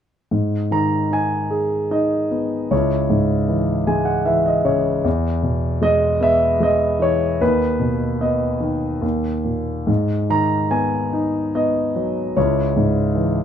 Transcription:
0.31 G#2
0.71 D#3 A#5
1.11 D#4 G#5
1.51 G#4
1.91 D#4 D#5
2.31 B3
2.71 C#2 E4 C#5
3.10 G#2
3.48 E3
3.87 G#3 G#5
4.05 F#5
4.26 E3 E5
4.46 D#5
4.65 C#3 C#5
5.04 E2
5.43 B2
5.81 G#3 D#5
6.21 B3 E5
6.60 G#3 D#5
7.00 E3 C#5
7.41 D#2 D#4 B4
7.80 B2
8.21 B3 D#5
8.60 D#3
9.02 D#2
9.44 A#2
9.87 G#2
10.30 D#3 A#5
10.71 B3 G#5
11.13 D#4
11.55 B3 D#5
11.96 F#3
12.37 C#2 E4 C#5
12.76 G#2
13.15 E3

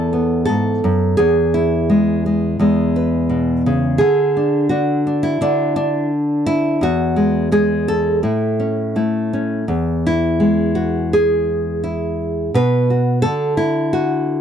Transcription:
Already playing: E2 E3 B3 A4
0.13 B3
0.45 G#2 A4
0.84 F#2
1.17 E2 G#4
1.54 E4
1.90 G#3
2.26 G#3
2.59 E2 G#3
2.96 B4
3.30 B2
3.66 C#3
3.98 D3 G#4
4.37 D4
4.69 D4 F#4
5.07 D4
5.23 E4
5.41 D3 D4
5.76 D4
6.46 E4
6.81 E2 F#4
7.16 G#3
7.52 G#3 G#4
7.88 A4
8.23 A2 E4
8.60 C#4
8.96 A3 E4
9.33 C#4
9.68 E2
10.06 E4
10.40 G#3
10.75 F#4
11.13 G#4
11.84 E4
12.54 B2 B4
12.90 F#4
13.22 D3 A4
13.57 E4
13.93 F#4

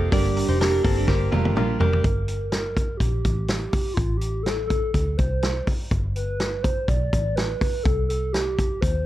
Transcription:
Already playing: F3 A#3 C4 F4 G4 A4 C5 D#5
0.11 G1 G2 D3 G3 A#3 D4 G4 A#4 D5, kick, hi-hat pedal, open hi-hat
0.35 A#3 D4 G4 A#4, hi-hat pedal, open hi-hat
0.47 F1 G3 A#3 D4 D#4 G4 C5
0.59 A#3 D4 G4 A4 A#4, snare, hi-hat pedal, open hi-hat
0.83 G1 A#3 C4 D4 G4 A4 A#4, kick, hi-hat pedal, open hi-hat
0.96 G3 A#3 D4 G4
1.07 G1 A#3 D4 G4 A#4 C5, kick, snare
1.31 F1 G3 A3 A#3 D4 F4 G4 A#4, high tom
1.45 high tom
1.55 A#1 G3 A#3 D4 F4 G4 A#4, mid tom
1.78 F1 G3 A#3 D4 G4 A#4, floor tom
1.93 floor tom
2.04 G1, kick, closed hi-hat
2.28 closed hi-hat
2.49 A#4, snare, closed hi-hat
2.77 kick, closed hi-hat
2.97 A#1 G4, kick, closed hi-hat
3.25 A1, kick, closed hi-hat
3.48 snare, closed hi-hat
3.69 G4, open hi-hat
3.73 kick
3.94 A1 F4, kick, closed hi-hat
4.17 G4, closed hi-hat
4.43 A4, snare, closed hi-hat
4.67 A4, kick, closed hi-hat
4.92 D2 A4, kick, closed hi-hat
5.17 C2 C5, kick, closed hi-hat
5.42 snare, closed hi-hat
5.67 kick, open hi-hat
5.91 G1, kick, closed hi-hat
6.15 B4, closed hi-hat
6.40 snare, closed hi-hat
6.63 C5, kick, closed hi-hat
6.88 B1 D5, kick, closed hi-hat
7.13 A1, kick, closed hi-hat
7.36 B4, snare, closed hi-hat
7.61 kick, open hi-hat
7.83 C2 A4, kick, closed hi-hat
8.09 A4, closed hi-hat
8.33 G4, snare, closed hi-hat
8.59 kick, closed hi-hat
8.81 D#2 C5, kick, closed hi-hat

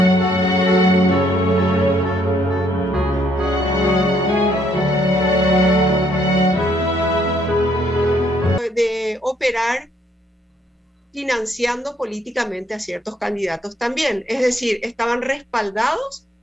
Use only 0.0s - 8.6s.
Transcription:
Already playing: F#2 C#3 F#3 A3 F#4 C#5 F#5
0.20 F#3 F#4 A4 C#5 F#5
0.43 G#4
0.66 F#4 A4
0.89 A3
1.11 C#3 C#4 F#4 A4 C#5
1.35 A3
1.57 F#4 A4 C#5
1.80 A3
2.03 F#4 A4
2.25 G#4
2.46 F#4 A4
2.71 A3
2.93 C#2 G#3 F#4 G#4
3.16 G#3
3.37 F#3 F#4 G#4 D5 F#5
3.61 G#3
3.84 F#4 G#4
4.06 F#4
4.27 G#3 F#4 G#4 E5 G#5
4.32 G#4
4.51 E3 G#3 E4 C#5 E5
4.74 D2 F#3 A3 F#4 A4 D5 F#5
4.97 F#3
5.20 F#4 A4
5.43 F#3
5.66 F#4 A4
5.89 E4
6.10 F#3 F#4 A4 D5 F#5
6.35 F#3
6.53 E2 E3 G#3 E4 B4 E5
6.58 E2 G#4 B4
6.80 B3
7.02 G#4 B4
7.27 B3
7.46 B2 B3 G#4 B4
7.50 B4
7.73 A4
7.94 G#4 B4
8.19 B3
8.42 F#2 F#3 A3 C#4 F#4 A4 C#5
8.46 C#5 F#5

